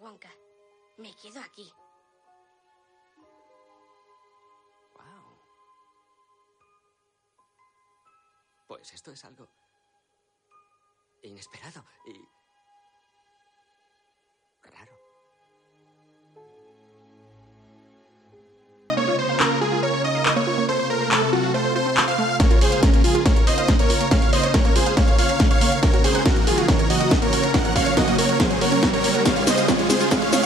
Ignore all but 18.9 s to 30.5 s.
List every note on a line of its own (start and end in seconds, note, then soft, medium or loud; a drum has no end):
18.97 20.67 C#3 medium
18.97 20.67 A#3 medium
18.97 19.01 A#3 medium
18.97 20.67 F4 medium
18.97 20.67 A#4 medium
18.97 19.16 C#5 medium
19.08 19.15 F4 medium
19.18 19.38 C5 medium
19.18 19.23 C#5 medium
19.29 19.39 F5 loud
19.40 19.47 C#4 medium
19.40 19.59 A#4 medium
19.40 clap loud
19.51 19.57 A#3 loud
19.61 19.71 F4 medium
19.61 19.81 G#4 medium
19.72 19.76 F4 loud
19.83 19.87 A#4 loud
19.83 20.02 C#5 medium
19.93 19.98 C#5 medium
20.04 20.08 C#5 medium
20.04 20.33 D#5 loud
20.15 20.25 F5 loud
20.26 20.32 A#4 medium
20.26 clap loud
20.36 20.40 A#3 loud
20.36 20.65 C#5 medium
20.47 20.57 F4 medium
20.58 20.62 A#3 medium
20.68 22.38 C3 medium
20.68 22.38 A3 medium
20.68 22.38 F4 medium
20.68 22.38 A4 medium
20.68 20.73 A4 medium
20.68 20.88 C5 loud
20.79 20.83 C5 medium
20.90 21.09 A#4 medium
20.90 20.94 C5 medium
21.01 21.05 C5 medium
21.11 21.31 A4 medium
21.11 21.18 A4 medium
21.11 clap loud
21.22 21.26 A3 loud
21.33 21.43 F4 medium
21.33 21.52 F#4 medium
21.43 21.48 F5 medium
21.54 21.61 A3 loud
21.54 21.73 C5 medium
21.65 21.69 C5 medium
21.76 21.86 F4 medium
21.76 22.05 C5 medium
21.86 21.93 C4 medium
21.97 22.04 A4 medium
21.97 clap loud
22.08 22.18 C5 loud
22.08 22.37 F5 medium
22.18 22.23 A3 medium
22.29 22.33 F5 medium
22.40 25.79 C#3 medium
22.40 25.79 A#3 medium
22.40 22.44 A#3 loud
22.40 25.79 F4 medium
22.40 22.59 A#4 medium
22.40 29.22 A#4 medium
22.40 22.59 C#5 loud
22.40 kick loud
22.40 snare soft
22.40 closed hi-hat medium
22.40 riser medium
22.51 22.57 F4 loud
22.51 closed hi-hat medium
22.61 22.81 G#4 medium
22.61 22.81 C5 medium
22.61 22.65 C#5 medium
22.61 open hi-hat loud
22.72 22.82 F5 loud
22.72 closed hi-hat medium
22.83 23.02 C#4 medium
22.83 22.90 C#4 medium
22.83 23.02 A#4 medium
22.83 kick loud
22.83 snare soft
22.83 closed hi-hat medium
22.94 23.00 A#3 loud
22.94 closed hi-hat medium
23.04 23.23 F4 medium
23.04 23.14 F4 medium
23.04 23.23 G#4 medium
23.04 open hi-hat loud
23.15 23.19 F4 loud
23.15 closed hi-hat soft
23.26 23.30 A#4 loud
23.26 23.45 A#4 medium
23.26 23.45 C#5 medium
23.26 kick loud
23.26 snare soft
23.26 closed hi-hat medium
23.36 23.40 C#5 medium
23.36 closed hi-hat medium
23.47 23.76 C5 medium
23.47 23.51 C#5 medium
23.47 23.76 D#5 loud
23.47 open hi-hat loud
23.58 23.68 F5 loud
23.58 closed hi-hat medium
23.68 23.75 A#4 medium
23.68 kick loud
23.68 snare soft
23.68 closed hi-hat medium
23.79 23.83 A#3 loud
23.79 24.08 A#4 medium
23.79 24.08 C#5 loud
23.79 closed hi-hat medium
23.90 24.00 F4 medium
23.90 open hi-hat loud
24.01 24.05 A#3 medium
24.01 closed hi-hat medium
24.11 24.15 A#4 loud
24.11 24.31 C#5 medium
24.11 24.31 F5 loud
24.11 kick loud
24.11 snare soft
24.11 closed hi-hat medium
24.22 24.26 C#5 medium
24.22 closed hi-hat soft
24.33 24.52 C5 medium
24.33 24.37 C#5 medium
24.33 24.52 D#5 medium
24.33 open hi-hat loud
24.43 24.48 C#5 medium
24.43 closed hi-hat medium
24.54 24.73 A#4 medium
24.54 24.61 A#4 medium
24.54 24.73 C#5 medium
24.54 kick loud
24.54 snare medium
24.54 closed hi-hat medium
24.65 24.69 A#3 loud
24.65 closed hi-hat medium
24.76 24.86 F4 medium
24.76 24.95 G#4 medium
24.76 24.95 C5 medium
24.76 open hi-hat loud
24.86 24.90 F5 medium
24.86 closed hi-hat medium
24.97 25.04 A#3 loud
24.97 25.16 C#5 medium
24.97 25.16 F5 medium
24.97 kick loud
24.97 snare medium
24.97 closed hi-hat medium
25.08 25.12 C#5 medium
25.08 closed hi-hat soft
25.18 25.29 F4 medium
25.18 25.47 C#5 medium
25.18 25.47 F5 loud
25.18 open hi-hat loud
25.29 25.36 C#4 medium
25.29 closed hi-hat medium
25.40 25.47 A#4 medium
25.40 kick loud
25.40 snare medium
25.40 closed hi-hat medium
25.51 25.61 C#5 loud
25.51 25.80 C#5 medium
25.51 25.80 F5 loud
25.51 closed hi-hat soft
25.61 25.65 A#3 medium
25.61 open hi-hat loud
25.72 25.76 F5 medium
25.72 closed hi-hat medium
25.83 30.45 C#3 medium
25.83 29.22 A#3 medium
25.83 25.87 A#3 loud
25.83 29.22 F#4 medium
25.83 26.02 A#4 medium
25.83 26.02 C#5 loud
25.83 kick loud
25.83 snare medium
25.83 closed hi-hat medium
25.94 26.00 F#4 loud
25.94 closed hi-hat soft
26.04 26.23 G#4 medium
26.04 26.23 C5 medium
26.04 26.08 C#5 medium
26.04 open hi-hat loud
26.15 26.25 F#5 loud
26.15 closed hi-hat soft
26.26 26.32 C#4 medium
26.26 26.45 F#4 medium
26.26 26.45 A#4 medium
26.26 kick loud
26.26 snare medium
26.26 closed hi-hat medium
26.36 26.43 A#3 loud
26.36 closed hi-hat soft
26.47 26.66 F4 medium
26.47 26.56 F#4 medium
26.47 26.66 G#4 medium
26.47 open hi-hat loud
26.58 26.62 F#4 loud
26.58 closed hi-hat soft
26.68 26.73 A#4 loud
26.68 26.88 A#4 medium
26.68 26.88 C#5 medium
26.68 kick loud
26.68 snare medium
26.68 closed hi-hat medium
26.79 26.83 C#5 medium
26.79 closed hi-hat medium
26.90 27.19 F#4 medium
26.90 26.94 C#5 medium
26.90 27.19 D#5 medium
26.90 open hi-hat loud
27.01 27.11 F#5 loud
27.01 closed hi-hat soft
27.11 27.18 A#4 medium
27.11 kick loud
27.11 snare medium
27.11 closed hi-hat medium
27.22 27.26 A#3 loud
27.22 27.51 A#4 medium
27.22 27.51 C#5 medium
27.22 closed hi-hat soft
27.33 27.43 F#4 medium
27.33 open hi-hat loud
27.43 27.48 A#3 medium
27.43 closed hi-hat soft
27.54 27.58 A#4 loud
27.54 27.73 A#4 medium
27.54 27.73 F#5 loud
27.54 kick loud
27.54 snare medium
27.54 closed hi-hat medium
27.65 27.69 C#5 medium
27.65 closed hi-hat soft
27.76 27.95 C#5 medium
27.76 27.80 C#5 medium
27.76 27.95 F5 medium
27.76 kick medium
27.76 open hi-hat loud
27.86 27.90 C#5 medium
27.86 closed hi-hat soft
27.97 28.16 F#4 medium
27.97 28.04 A#4 medium
27.97 28.16 D#5 medium
27.97 kick loud
27.97 snare medium
27.97 closed hi-hat medium
28.08 28.12 A#3 loud
28.08 closed hi-hat soft
28.18 28.29 F#4 medium
28.18 28.38 A#4 medium
28.18 28.38 C#5 medium
28.18 open hi-hat loud
28.29 28.33 F#5 medium
28.29 closed hi-hat soft
28.40 28.47 A#3 loud
28.40 28.59 G#4 medium
28.40 28.59 C5 medium
28.40 kick loud
28.40 snare medium
28.40 closed hi-hat medium
28.51 28.55 C#5 medium
28.51 closed hi-hat soft
28.61 28.72 F#4 medium
28.61 28.90 A#4 medium
28.61 28.90 C#5 loud
28.61 open hi-hat loud
28.72 28.79 C#4 medium
28.72 closed hi-hat soft
28.83 28.90 A#4 medium
28.83 kick loud
28.83 snare medium
28.83 closed hi-hat medium
28.93 29.22 A#4 medium
28.93 29.04 C#5 loud
28.93 29.22 C#5 loud
28.93 closed hi-hat soft
29.04 29.08 A#3 medium
29.04 open hi-hat loud
29.15 29.19 F#5 medium
29.15 closed hi-hat soft
29.26 30.45 G#3 medium
29.26 29.30 G#3 loud
29.26 30.45 F4 medium
29.26 30.45 G#4 medium
29.26 29.45 C#5 medium
29.26 29.45 F5 loud
29.26 kick loud
29.26 snare medium
29.26 closed hi-hat medium
29.26 shaker soft
29.36 29.43 F4 loud
29.36 closed hi-hat soft
29.47 29.66 C5 medium
29.47 29.51 C#5 medium
29.47 29.66 D#5 medium
29.47 snare medium
29.47 open hi-hat loud
29.47 shaker medium
29.58 29.68 F5 loud
29.58 closed hi-hat soft
29.58 shaker soft
29.68 29.75 C#4 medium
29.68 29.88 F4 medium
29.68 29.88 C#5 medium
29.68 kick loud
29.68 snare medium
29.68 closed hi-hat medium
29.68 shaker soft
29.79 29.86 G#3 loud
29.79 closed hi-hat soft
29.90 29.99 F4 medium
29.90 30.09 G#4 medium
29.90 30.09 C5 medium
29.90 snare medium
29.90 open hi-hat loud
29.90 shaker medium
30.01 30.05 F4 loud
30.01 closed hi-hat soft
30.01 shaker soft
30.11 30.15 G#4 loud
30.11 30.31 C#5 medium
30.11 30.31 F5 medium
30.11 kick loud
30.11 snare medium
30.11 closed hi-hat medium
30.11 shaker soft
30.22 30.26 C#5 medium
30.22 closed hi-hat soft
30.33 30.37 C#5 medium
30.33 30.45 C#5 medium
30.33 30.45 F5 loud
30.33 snare medium
30.33 open hi-hat loud
30.33 shaker medium